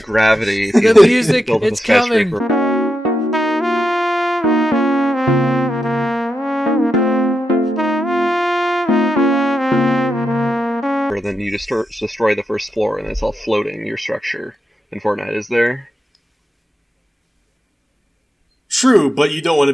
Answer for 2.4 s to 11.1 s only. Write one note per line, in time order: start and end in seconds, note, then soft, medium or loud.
2.49 2.87 A#3 medium
2.49 3.01 C#4 medium
2.49 2.87 D#4 medium
2.49 2.87 F#4 medium
3.05 3.81 A#3 medium
3.05 3.81 D#4 medium
3.05 3.81 F#4 medium
3.33 3.62 D#4 loud
3.61 4.46 F4 loud
4.44 4.63 A#3 medium
4.44 4.63 D#4 medium
4.44 4.74 D#4 medium
4.44 4.63 F#4 medium
4.72 5.10 A#3 medium
4.72 5.10 C#4 medium
4.72 5.15 C#4 loud
4.72 5.10 F4 medium
5.14 5.71 C4 medium
5.27 6.03 C#3 medium
5.27 6.03 A#3 medium
5.27 6.03 F4 medium
5.69 5.82 A#3 medium
5.83 6.40 A#3 medium
6.39 6.82 C#4 medium
6.66 6.85 A#3 medium
6.66 6.85 C#4 medium
6.66 6.85 D#4 medium
6.80 6.93 A#3 medium
6.94 7.32 A3 medium
6.94 7.32 C4 medium
6.94 7.46 C4 medium
6.94 7.32 F4 medium
7.50 8.26 A3 medium
7.50 8.26 C4 medium
7.50 8.26 F4 medium
7.77 8.07 D#4 loud
8.05 8.90 F4 loud
8.88 9.07 A3 medium
8.88 9.07 C4 medium
8.88 9.18 D#4 loud
8.88 9.07 F4 medium
9.16 9.54 A#3 medium
9.16 9.59 C#4 loud
9.16 9.54 C#4 medium
9.16 9.54 F4 medium
9.58 10.15 C4 medium
9.72 10.48 C#3 medium
9.72 10.48 A#3 medium
9.72 10.48 F4 medium
10.13 10.26 A#3 medium
10.27 10.79 A#3 medium
10.83 11.10 C#4 medium